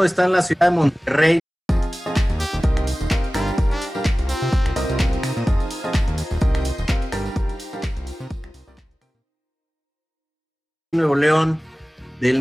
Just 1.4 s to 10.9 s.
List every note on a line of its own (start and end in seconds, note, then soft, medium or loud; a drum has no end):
1.69 1.78 F2 loud
1.69 1.82 F3 medium
1.69 1.82 C4 medium
1.69 3.35 D#4 medium
1.69 1.82 F4 medium
1.69 1.82 G#4 medium
1.69 1.82 D#5 medium
1.69 2.39 F5 medium
1.69 2.39 D#6 medium
1.69 2.39 G#6 medium
1.69 kick loud
1.69 closed hi-hat medium
1.69 tambourine soft
1.82 2.79 F5 medium
1.82 closed hi-hat medium
1.82 tambourine soft
1.93 open hi-hat loud
1.93 tambourine medium
2.06 2.24 F3 medium
2.06 2.24 C4 medium
2.06 2.24 F4 medium
2.06 2.24 G#4 medium
2.06 2.24 D#5 medium
2.06 tambourine soft
2.16 kick loud
2.16 clap loud
2.16 closed hi-hat medium
2.16 tambourine soft
2.30 2.45 D#2 medium
2.30 closed hi-hat medium
2.30 tambourine soft
2.40 2.57 G4 medium
2.40 3.33 D#5 medium
2.40 3.33 C6 medium
2.40 3.33 G6 medium
2.40 open hi-hat loud
2.40 tambourine medium
2.53 2.60 D#1 loud
2.53 tambourine soft
2.63 2.94 C2 medium
2.63 2.83 D#3 loud
2.63 2.83 C4 medium
2.63 2.83 G4 medium
2.63 2.83 A#4 medium
2.63 2.83 D#5 loud
2.63 kick loud
2.63 closed hi-hat medium
2.63 tambourine soft
2.68 4.76 G5 medium
2.77 finger snap medium
2.77 closed hi-hat soft
2.77 tambourine soft
2.83 3.74 C5 medium
2.83 open hi-hat loud
2.88 tambourine medium
3.01 3.08 D#1 medium
3.01 closed hi-hat soft
3.01 tambourine soft
3.11 3.24 C4 medium
3.11 3.24 G4 medium
3.11 3.24 A#4 medium
3.11 3.24 F5 loud
3.11 kick loud
3.11 clap loud
3.11 closed hi-hat medium
3.11 tambourine soft
3.24 closed hi-hat medium
3.24 tambourine soft
3.34 3.52 G1 medium
3.34 3.56 G3 medium
3.34 3.56 D4 medium
3.34 3.51 F4 medium
3.34 4.76 F4 medium
3.34 4.28 G4 medium
3.34 3.56 G4 medium
3.34 3.56 A#4 medium
3.34 4.28 F5 medium
3.34 3.56 A#5 loud
3.34 4.28 A#5 medium
3.34 finger snap medium
3.34 open hi-hat loud
3.34 tambourine medium
3.48 tambourine soft
3.58 3.67 G1 loud
3.58 3.71 G3 medium
3.58 3.71 D4 medium
3.58 3.71 G4 medium
3.58 3.71 A#4 medium
3.58 3.71 A#5 medium
3.58 kick loud
3.58 closed hi-hat medium
3.58 tambourine soft
3.71 3.86 D4 medium
3.71 closed hi-hat soft
3.71 tambourine soft
3.78 4.76 A#4 medium
3.78 open hi-hat loud
3.78 tambourine medium
3.95 4.05 G3 medium
3.95 4.05 D4 medium
3.95 4.05 G4 medium
3.95 4.05 A#4 medium
3.95 4.05 F5 medium
3.95 tambourine soft
4.05 kick loud
4.05 clap loud
4.05 closed hi-hat medium
4.05 tambourine soft
4.19 4.34 C2 loud
4.19 closed hi-hat medium
4.19 tambourine soft
4.29 4.76 C4 medium
4.29 5.76 D#4 medium
4.29 5.46 C5 medium
4.29 5.46 A#5 medium
4.29 6.16 D#6 medium
4.29 open hi-hat loud
4.29 tambourine medium
4.42 4.49 C3 loud
4.42 5.76 C5 medium
4.42 tambourine soft
4.49 5.76 A#5 medium
4.49 kick loud
4.49 closed hi-hat medium
4.49 tambourine medium
4.66 4.73 C2 loud
4.66 finger snap medium
4.66 closed hi-hat medium
4.66 tambourine soft
4.76 4.85 C2 loud
4.76 4.97 C3 medium
4.76 4.97 C4 medium
4.76 4.97 G4 medium
4.76 4.97 A#4 medium
4.76 4.97 D#5 loud
4.76 open hi-hat loud
4.76 tambourine medium
4.89 5.18 C2 loud
4.89 closed hi-hat soft
4.89 tambourine soft
5.00 5.19 C3 medium
5.00 5.19 C4 medium
5.00 5.19 G4 medium
5.00 5.19 A#4 medium
5.00 kick loud
5.00 clap loud
5.00 closed hi-hat medium
5.00 tambourine soft
5.13 closed hi-hat medium
5.13 tambourine soft
5.23 5.32 C3 medium
5.23 finger snap medium
5.23 open hi-hat loud
5.23 tambourine loud
5.37 5.44 A#2 medium
5.37 tambourine soft
5.47 5.56 F2 loud
5.47 5.60 F3 medium
5.47 5.60 C4 medium
5.47 6.57 F4 medium
5.47 5.60 F4 medium
5.47 5.60 G#4 medium
5.47 5.60 D#5 loud
5.47 6.17 F5 medium
5.47 6.17 G#6 medium
5.47 kick loud
5.47 closed hi-hat medium
5.47 tambourine medium
5.60 6.57 D#5 medium
5.60 closed hi-hat soft
5.60 tambourine soft
5.70 open hi-hat loud
5.70 tambourine medium
5.84 6.02 F3 medium
5.84 6.02 C4 medium
5.84 6.02 F4 medium
5.84 6.02 G#4 medium
5.84 6.02 D#5 medium
5.84 tambourine soft
5.94 kick loud
5.94 clap loud
5.94 closed hi-hat medium
5.94 tambourine medium
6.08 6.23 D#2 medium
6.08 closed hi-hat soft
6.08 tambourine soft
6.18 7.13 D#4 medium
6.18 7.11 D#5 medium
6.18 7.11 C6 medium
6.18 7.11 G6 medium
6.18 open hi-hat loud
6.18 tambourine loud
6.31 6.38 D#1 loud
6.31 tambourine soft
6.41 6.72 C2 medium
6.41 6.61 D#3 loud
6.41 6.61 C4 medium
6.41 6.61 G4 medium
6.41 6.61 A#4 medium
6.41 6.61 D#5 loud
6.41 kick loud
6.41 closed hi-hat medium
6.41 tambourine medium
6.53 8.54 G5 medium
6.53 finger snap medium
6.53 closed hi-hat soft
6.53 tambourine soft
6.60 7.52 C5 medium
6.65 open hi-hat loud
6.65 tambourine medium
6.78 6.86 D#1 medium
6.78 closed hi-hat soft
6.78 tambourine soft
6.89 7.02 C4 medium
6.89 7.02 G4 medium
6.89 7.02 A#4 medium
6.89 7.02 F5 loud
6.89 kick loud
6.89 clap loud
6.89 closed hi-hat medium
6.89 tambourine soft
7.02 closed hi-hat soft
7.02 tambourine soft
7.12 7.29 G1 medium
7.12 7.34 G3 medium
7.12 7.34 D4 medium
7.12 8.54 F4 medium
7.12 8.06 G4 medium
7.12 7.34 G4 medium
7.12 7.34 A#4 medium
7.12 8.06 F5 medium
7.12 9.23 A#5 medium
7.12 7.34 A#5 loud
7.12 finger snap medium
7.12 open hi-hat loud
7.12 tambourine medium
7.24 8.54 A#4 medium
7.24 tambourine soft
7.36 7.45 G1 loud
7.36 7.49 G3 medium
7.36 7.49 D4 medium
7.36 7.49 G4 medium
7.36 7.49 A#4 medium
7.36 7.49 A#5 medium
7.36 kick loud
7.36 closed hi-hat medium
7.36 tambourine medium
7.49 closed hi-hat soft
7.49 tambourine soft
7.60 open hi-hat loud
7.60 tambourine medium
7.73 7.83 G3 medium
7.73 7.83 D4 medium
7.73 7.83 G4 medium
7.73 7.83 A#4 medium
7.73 7.83 F5 medium
7.73 closed hi-hat soft
7.73 tambourine soft
7.83 kick loud
7.83 clap loud
7.83 closed hi-hat medium
7.83 tambourine medium
7.97 8.12 C2 loud
7.97 closed hi-hat soft
7.97 tambourine soft
8.07 9.25 D#4 medium
8.07 9.24 C5 medium
8.07 9.24 D#6 medium
8.07 open hi-hat loud
8.07 tambourine medium
8.20 8.27 C3 loud
8.20 9.25 C5 medium
8.20 tambourine soft
8.30 kick loud
8.30 closed hi-hat medium
8.30 tambourine medium
8.35 9.25 A#5 medium
8.43 8.51 C2 loud
8.43 finger snap medium
8.43 closed hi-hat soft
8.43 tambourine soft
8.54 8.63 C2 loud
8.54 open hi-hat loud
8.54 tambourine medium
8.67 8.96 C2 loud
8.67 8.78 C3 medium
8.67 8.78 C4 medium
8.67 8.78 G4 medium
8.67 8.78 A#4 medium
8.67 8.78 D5 medium
8.67 closed hi-hat soft
8.67 tambourine soft
8.78 kick loud
8.78 clap loud
8.78 closed hi-hat medium
8.78 tambourine soft
8.91 closed hi-hat medium
9.01 9.10 C3 medium
9.01 9.15 C3 medium
9.01 9.15 C4 medium
9.01 9.15 G4 medium
9.01 9.15 A#4 medium
9.01 9.15 G5 loud
9.01 finger snap medium
9.01 open hi-hat loud
9.01 tambourine medium
9.15 9.22 A#2 medium
9.15 tambourine soft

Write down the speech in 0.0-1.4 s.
está en la ciudad de Monterrey,